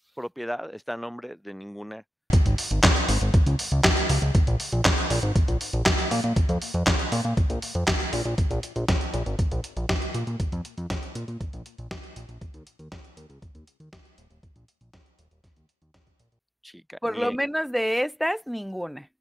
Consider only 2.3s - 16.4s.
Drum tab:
HH |xxoxxxoxxxoxxxox|xxoxxxoxxxoxxxox|xxoxxxoxxxoxxxox|xxxxxxxxxxxxxxxx|
CP |----x-------x---|----x-------x---|----x-------x---|----------------|
SD |----o-------o---|----o-------o---|----o-------o---|----o-------o---|
BD |o---o---o---o---|o---o---o---o---|o---o---o---o---|o---o---o---o---|

HH |xxxxxxxxxxxxxxxx|xxxxxxxxxxxxxxxx|xxxxxxxxxxxxxxxx|
CP |----------------|----------------|----------------|
SD |----o-------o---|----o-------o---|----o---o---o---|
BD |o---o---o---o---|o---o---o---o---|o---o---o---oo--|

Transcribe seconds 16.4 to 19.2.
chica. Por lo menos de estas, ninguna.